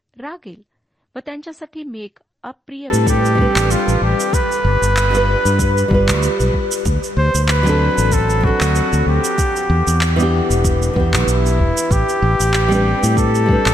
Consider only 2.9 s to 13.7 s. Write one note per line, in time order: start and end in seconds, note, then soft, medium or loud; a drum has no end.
2.90 3.45 A2 medium
2.90 3.33 G3 medium
2.90 3.34 C4 medium
2.90 3.36 D4 medium
2.90 3.08 A4 loud
2.90 3.37 B4 loud
2.90 shaker medium
3.07 3.73 G4 medium
3.07 kick loud
3.07 shaker medium
3.25 shaker soft
3.35 4.30 G3 medium
3.35 4.31 C4 medium
3.35 4.32 D4 medium
3.35 kick loud
3.41 4.33 B4 medium
3.56 3.74 A1 medium
3.56 clap medium
3.56 shaker medium
3.71 4.02 F4 medium
3.71 shaker medium
3.88 3.97 A1 medium
3.88 shaker soft
4.02 4.13 A1 medium
4.02 4.35 G4 medium
4.20 shaker medium
4.33 6.23 B4 medium
4.33 kick loud
4.33 shaker soft
4.52 shaker soft
4.65 4.76 G1 medium
4.82 5.35 G1 medium
4.82 shaker medium
4.97 clap medium
4.97 shaker medium
5.11 5.86 G3 medium
5.11 5.87 D4 medium
5.11 shaker soft
5.15 5.88 F4 medium
5.15 5.89 B4 medium
5.45 5.83 G2 medium
5.45 shaker medium
5.59 kick loud
5.59 shaker medium
5.78 shaker soft
5.88 6.10 G1 medium
5.88 6.83 G3 medium
5.88 6.84 D4 medium
5.88 kick loud
5.92 6.85 F4 medium
5.92 6.86 B4 medium
6.08 6.27 D2 medium
6.08 clap medium
6.08 shaker medium
6.23 shaker medium
6.40 6.49 B1 medium
6.40 shaker soft
6.54 kick medium
6.72 shaker medium
6.85 6.97 D2 medium
6.85 kick loud
6.85 shaker medium
7.03 shaker soft
7.17 7.28 D2 medium
7.17 7.44 C5 loud
7.35 7.87 D2 medium
7.35 shaker medium
7.44 7.52 C5 medium
7.48 8.15 B4 loud
7.48 clap medium
7.48 shaker medium
7.63 8.39 F#3 medium
7.63 8.40 C4 medium
7.63 shaker soft
7.67 8.41 D4 medium
7.67 8.42 A4 loud
7.98 8.51 A1 medium
7.98 shaker medium
8.12 8.46 A4 loud
8.12 kick loud
8.12 shaker medium
8.30 shaker soft
8.41 9.35 F#3 medium
8.41 9.36 C4 medium
8.41 9.07 F#4 loud
8.41 kick loud
8.45 9.37 D4 medium
8.45 9.38 A4 medium
8.61 8.80 D2 medium
8.61 clap medium
8.61 shaker medium
8.75 shaker medium
8.93 9.02 D2 medium
8.93 shaker soft
9.07 9.18 D2 medium
9.07 10.30 G4 medium
9.25 shaker medium
9.38 kick loud
9.38 shaker medium
9.56 shaker soft
9.70 9.81 E2 medium
9.87 10.40 E2 medium
9.87 shaker medium
10.01 clap medium
10.01 shaker medium
10.16 10.92 E3 medium
10.16 10.93 B3 medium
10.16 10.94 D4 medium
10.16 shaker soft
10.22 10.95 G4 loud
10.50 10.88 E1 medium
10.50 shaker medium
10.65 kick loud
10.65 shaker medium
10.82 shaker soft
10.94 11.15 E2 medium
10.94 11.88 E3 medium
10.94 11.89 B3 medium
10.94 kick loud
10.98 11.90 D4 medium
10.98 11.91 G4 medium
11.13 11.27 B1 medium
11.13 clap medium
11.13 shaker medium
11.27 11.61 B1 medium
11.27 11.93 E4 medium
11.27 shaker medium
11.46 shaker soft
11.59 11.70 E1 medium
11.59 kick medium
11.78 shaker medium
11.91 12.02 A1 medium
11.91 13.18 G4 medium
11.91 kick loud
11.91 shaker medium
12.09 shaker soft
12.22 12.34 A1 medium
12.40 12.93 A1 medium
12.40 shaker medium
12.54 clap medium
12.54 shaker soft
12.68 13.44 G3 medium
12.68 13.45 C4 medium
12.68 shaker soft
12.72 13.46 D4 medium
12.72 13.47 B4 medium
13.03 13.56 A2 medium
13.03 shaker medium
13.17 13.73 A4 loud
13.17 kick loud
13.17 shaker medium
13.35 shaker soft
13.46 13.73 G3 medium
13.46 13.73 C4 medium
13.46 kick loud
13.50 13.73 D4 medium
13.50 13.73 B4 medium
13.66 13.73 A1 medium
13.66 clap medium
13.66 shaker medium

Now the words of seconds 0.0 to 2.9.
राग येईल. व त्यांच्यासाठी मी एक अप्रिय